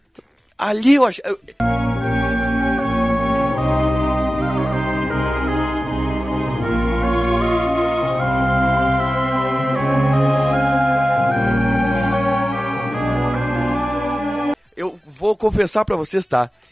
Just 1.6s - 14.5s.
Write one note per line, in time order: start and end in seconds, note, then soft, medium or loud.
1.60 1.95 A#1 soft
1.60 1.85 A#2 soft
1.60 1.94 A#2 medium
1.60 3.55 A#3 soft
1.60 1.89 C#4 soft
1.60 3.59 A#4 soft
1.60 2.02 A#4 soft
1.60 1.76 F5 medium
1.60 2.00 C#6 soft
1.65 2.02 C#4 soft
1.86 3.53 A#2 soft
1.90 3.55 C#4 soft
1.95 3.53 G4 soft
2.01 2.71 A#1 soft
2.01 2.72 A#2 soft
2.01 2.40 C#4 soft
2.01 2.39 G4 soft
2.01 2.81 G5 medium
2.01 2.40 C#6 soft
2.40 2.79 C#4 soft
2.40 2.79 G4 soft
2.40 2.80 C#6 soft
2.79 3.50 A#1 medium
2.79 3.49 A#2 medium
2.79 3.17 C#4 soft
2.79 3.18 G4 soft
2.79 3.58 C#5 medium
2.79 3.19 C#6 soft
3.18 3.57 C#4 soft
3.18 3.56 G4 soft
3.18 3.58 C#6 soft
3.40 4.92 C3 soft
3.45 4.96 C4 soft
3.50 5.01 D#4 soft
3.54 4.25 C2 soft
3.54 3.95 D#4 medium
3.54 5.11 G4 soft
3.54 3.92 G4 soft
3.54 3.94 C6 medium
3.58 4.26 C3 medium
3.58 4.43 D#5 medium
3.93 4.32 D#4 soft
3.93 4.32 G4 soft
3.93 4.33 C6 soft
4.33 5.02 C2 medium
4.33 5.02 C3 medium
4.33 4.71 D#4 soft
4.33 4.71 G4 soft
4.33 4.71 C6 soft
4.42 4.52 F5 medium
4.50 4.59 D#5 medium
4.58 4.68 C#5 medium
4.66 4.74 D#5 medium
4.72 5.09 D#4 soft
4.72 5.09 G4 soft
4.72 5.12 C5 medium
4.72 5.08 C6 soft
4.93 6.58 C3 soft
4.93 6.60 C4 soft
5.02 6.62 D#4 soft
5.06 5.46 D#4 soft
5.06 6.64 G#4 soft
5.06 5.47 G#4 soft
5.06 5.50 A#4 medium
5.06 5.47 C6 soft
5.11 5.78 C2 medium
5.11 5.78 C3 medium
5.48 5.85 D#4 soft
5.48 5.87 G#4 medium
5.48 5.85 G#4 soft
5.48 5.86 C6 soft
5.86 6.55 C2 medium
5.86 6.55 C3 medium
5.86 6.24 D#4 soft
5.86 6.24 G#4 soft
5.86 6.24 C6 soft
6.25 6.63 D#4 soft
6.25 6.63 G#4 medium
6.25 6.63 C6 soft
6.46 8.14 A#2 soft
6.46 8.16 C#4 soft
6.55 8.19 F4 soft
6.59 8.10 G4 soft
6.59 7.04 A#4 medium
6.63 7.29 A#1 medium
6.63 7.29 A#2 medium
6.63 6.83 A#3 soft
6.63 8.16 F4 medium
6.63 8.17 C#6 medium
6.85 7.03 C#4 soft
7.03 7.23 F4 soft
7.03 7.43 C#5 medium
7.26 7.43 G4 soft
7.41 7.63 F4 soft
7.41 8.21 D#5 medium
7.65 7.83 C#4 soft
7.82 8.01 A#3 soft
8.01 9.70 C3 medium
8.01 8.21 C#4 soft
8.06 9.66 C4 soft
8.11 9.74 G4 soft
8.20 8.87 C2 medium
8.20 8.86 C3 medium
8.20 11.34 C4 soft
8.20 9.01 F5 medium
8.20 9.76 C6 medium
8.24 8.41 G3 medium
8.41 8.60 C4 soft
8.61 8.80 E4 medium
8.79 8.99 G4 medium
9.00 9.18 E4 soft
9.00 9.78 E5 medium
9.17 9.36 C4 medium
9.37 9.56 G3 medium
9.56 11.28 C#3 soft
9.56 9.76 C4 medium
9.62 11.30 G#3 soft
9.67 11.32 C4 soft
9.71 9.94 G#3 medium
9.71 11.27 F4 soft
9.76 10.41 C#2 medium
9.76 10.41 C#3 medium
9.76 10.13 C#5 medium
9.76 11.34 G#5 medium
9.96 10.15 C4 soft
10.13 10.35 C#4 medium
10.13 10.55 D#5 medium
10.35 10.54 F4 soft
10.53 10.74 C#4 medium
10.53 11.33 F5 medium
10.74 10.94 C4 medium
10.96 11.14 G#3 medium
11.15 12.88 A#2 medium
11.15 12.90 G3 soft
11.15 11.35 C4 soft
11.24 12.93 C#4 soft
11.29 12.88 F4 soft
11.29 12.15 G5 medium
11.34 12.01 A#1 medium
11.34 12.00 A#2 medium
11.34 11.53 G3 medium
11.34 12.94 C#4 medium
11.34 12.94 G5 medium
11.54 11.74 A#3 soft
11.73 11.93 C#4 medium
11.93 12.13 F4 medium
12.13 12.34 C#4 soft
12.13 12.52 C#5 medium
12.34 12.54 A#3 soft
12.53 12.75 G3 medium
12.53 12.95 G4 medium
12.73 14.54 B2 soft
12.73 12.94 A#3 soft
12.81 14.54 G#3 soft
12.85 14.54 D4 soft
12.89 14.54 F4 soft
12.94 13.60 B1 medium
12.94 13.59 B2 medium
12.94 13.13 G#3 medium
12.94 14.54 D4 medium
12.94 13.36 G#4 medium
12.94 14.54 G#5 medium
13.16 13.34 B3 soft
13.34 13.53 D4 soft
13.34 13.76 C5 medium
13.55 13.74 F4 soft
13.75 13.93 D4 soft
13.75 14.27 D5 medium
13.95 14.14 B3 soft
14.17 14.34 G#3 soft
14.37 14.54 B3 soft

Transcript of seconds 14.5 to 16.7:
eu vou confessar para vocês, tá?